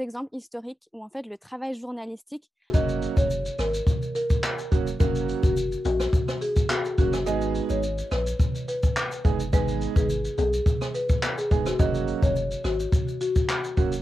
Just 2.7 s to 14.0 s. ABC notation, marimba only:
X:1
M:4/4
L:1/16
Q:1/4=106
K:F#mix
V:1 name="Marimba"
d z2 c2 z A2 z2 A z4 z | A z2 F2 z F2 z2 G z F z F z | d z2 c2 z B2 z2 B z4 z | B z2 G2 z G2 z2 B z2 G z F |
d z2 c2 z F2 z2 F z4 z |]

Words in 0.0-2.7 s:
exemples historiques où en fait le travail journalistique